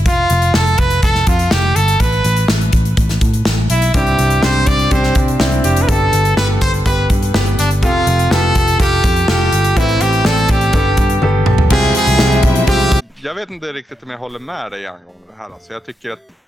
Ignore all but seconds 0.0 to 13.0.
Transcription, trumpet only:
0, 0, Header, 1, 2, 480
1, 0, Start_track
1, 0, Tempo, 485437
1, 57, Time_signature, 4, 2, 24, 8
1, 12865, End_track
2, 0, Start_track
2, 0, Title_t, "Trumpet"
2, 0, Program_c, 0, 56
2, 68, Note_on_c, 0, 65, 90
2, 544, Note_on_c, 0, 69, 86
2, 559, Note_off_c, 0, 65, 0
2, 777, Note_on_c, 0, 71, 88
2, 792, Note_off_c, 0, 69, 0
2, 1018, Note_off_c, 0, 71, 0
2, 1022, Note_on_c, 0, 69, 87
2, 1264, Note_on_c, 0, 65, 77
2, 1279, Note_off_c, 0, 69, 0
2, 1503, Note_on_c, 0, 67, 86
2, 1518, Note_off_c, 0, 65, 0
2, 1736, Note_on_c, 0, 69, 81
2, 1750, Note_off_c, 0, 67, 0
2, 1978, Note_on_c, 0, 71, 77
2, 1993, Note_off_c, 0, 69, 0
2, 2458, Note_off_c, 0, 71, 0
2, 3663, Note_on_c, 0, 64, 67
2, 3884, Note_off_c, 0, 64, 0
2, 3904, Note_on_c, 0, 67, 82
2, 4385, Note_on_c, 0, 72, 86
2, 4399, Note_off_c, 0, 67, 0
2, 4618, Note_on_c, 0, 74, 80
2, 4633, Note_off_c, 0, 72, 0
2, 4862, Note_on_c, 0, 72, 84
2, 4877, Note_off_c, 0, 74, 0
2, 5101, Note_off_c, 0, 72, 0
2, 5578, Note_on_c, 0, 67, 71
2, 5757, Note_on_c, 0, 71, 65
2, 5771, Note_off_c, 0, 67, 0
2, 5816, Note_on_c, 0, 69, 86
2, 5830, Note_off_c, 0, 71, 0
2, 6291, Note_off_c, 0, 69, 0
2, 6297, Note_on_c, 0, 71, 84
2, 6406, Note_off_c, 0, 71, 0
2, 6540, Note_on_c, 0, 72, 85
2, 6648, Note_off_c, 0, 72, 0
2, 6781, Note_on_c, 0, 71, 84
2, 7003, Note_off_c, 0, 71, 0
2, 7509, Note_on_c, 0, 62, 81
2, 7615, Note_off_c, 0, 62, 0
2, 7748, Note_on_c, 0, 65, 95
2, 8224, Note_on_c, 0, 69, 96
2, 8239, Note_off_c, 0, 65, 0
2, 8699, Note_off_c, 0, 69, 0
2, 8705, Note_on_c, 0, 67, 99
2, 9149, Note_off_c, 0, 67, 0
2, 9188, Note_on_c, 0, 67, 89
2, 9666, Note_on_c, 0, 64, 85
2, 9680, Note_off_c, 0, 67, 0
2, 9901, Note_on_c, 0, 67, 84
2, 9916, Note_off_c, 0, 64, 0
2, 10149, Note_on_c, 0, 69, 88
2, 10164, Note_off_c, 0, 67, 0
2, 10390, Note_on_c, 0, 67, 80
2, 10405, Note_off_c, 0, 69, 0
2, 11103, Note_off_c, 0, 67, 0
2, 11589, Note_on_c, 0, 68, 112
2, 11807, Note_off_c, 0, 68, 0
2, 11830, Note_on_c, 0, 68, 109
2, 12269, Note_off_c, 0, 68, 0
2, 12544, Note_on_c, 0, 67, 112
2, 12865, Note_off_c, 0, 67, 0
2, 12865, End_track
0, 0, End_of_file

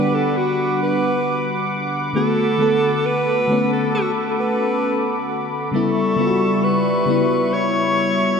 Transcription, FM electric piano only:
0, 0, Header, 1, 2, 480
1, 0, Start_track
1, 0, Key_signature, 2, "minor"
1, 0, Tempo, 895522
1, 1153, Time_signature, 4, 2, 24, 8
1, 4500, End_track
2, 0, Start_track
2, 0, Title_t, "FM electric piano"
2, 0, Program_c, 0, 5
2, 0, Control_c, 0, 64, 127
2, 0, Note_on_c, 0, 50, 72
2, 0, Note_on_c, 0, 55, 69
2, 0, Note_on_c, 0, 59, 69
2, 0, Note_on_c, 0, 62, 83
2, 0, Note_on_c, 0, 66, 80
2, 765, Note_off_c, 0, 50, 0
2, 769, Note_off_c, 0, 55, 0
2, 774, Note_off_c, 0, 59, 0
2, 777, Note_off_c, 0, 62, 0
2, 1142, Note_on_c, 0, 50, 68
2, 1150, Note_on_c, 0, 57, 67
2, 1158, Note_on_c, 0, 59, 62
2, 1160, Control_c, 0, 64, 0
2, 1164, Note_off_c, 0, 66, 0
2, 1167, Note_on_c, 0, 66, 77
2, 1256, Control_c, 0, 64, 127
2, 1352, Note_off_c, 0, 50, 0
2, 1356, Note_off_c, 0, 57, 0
2, 1360, Note_off_c, 0, 59, 0
2, 1364, Note_off_c, 0, 66, 0
2, 1383, Note_on_c, 0, 50, 70
2, 1391, Note_on_c, 0, 57, 67
2, 1398, Note_on_c, 0, 59, 70
2, 1406, Note_on_c, 0, 69, 78
2, 1797, Note_off_c, 0, 50, 0
2, 1801, Note_off_c, 0, 57, 0
2, 1804, Note_off_c, 0, 59, 0
2, 1808, Note_off_c, 0, 69, 0
2, 1863, Note_on_c, 0, 50, 71
2, 1870, Note_on_c, 0, 57, 65
2, 1878, Note_on_c, 0, 59, 66
2, 1887, Note_on_c, 0, 61, 78
2, 2685, Note_off_c, 0, 50, 0
2, 2689, Note_off_c, 0, 57, 0
2, 2693, Note_off_c, 0, 59, 0
2, 2697, Note_off_c, 0, 61, 0
2, 3063, Note_on_c, 0, 49, 68
2, 3071, Note_on_c, 0, 55, 65
2, 3079, Note_on_c, 0, 59, 64
2, 3081, Control_c, 0, 64, 0
2, 3087, Note_on_c, 0, 64, 77
2, 3178, Control_c, 0, 64, 127
2, 3272, Note_off_c, 0, 49, 0
2, 3276, Note_off_c, 0, 55, 0
2, 3280, Note_off_c, 0, 59, 0
2, 3284, Note_off_c, 0, 64, 0
2, 3302, Note_on_c, 0, 49, 73
2, 3310, Note_on_c, 0, 55, 69
2, 3318, Note_on_c, 0, 59, 66
2, 3326, Note_on_c, 0, 65, 62
2, 3355, Note_off_c, 0, 65, 0
2, 3361, Note_on_c, 0, 66, 84
2, 3716, Note_off_c, 0, 49, 0
2, 3720, Note_off_c, 0, 55, 0
2, 3725, Note_off_c, 0, 59, 0
2, 3746, Note_off_c, 0, 66, 0
2, 3782, Note_on_c, 0, 49, 70
2, 3790, Note_on_c, 0, 55, 66
2, 3798, Note_on_c, 0, 59, 67
2, 3807, Note_on_c, 0, 64, 82
2, 4500, Note_off_c, 0, 49, 0
2, 4500, Note_off_c, 0, 55, 0
2, 4500, Note_off_c, 0, 59, 0
2, 4500, Note_off_c, 0, 64, 0
2, 4500, End_track
0, 0, End_of_file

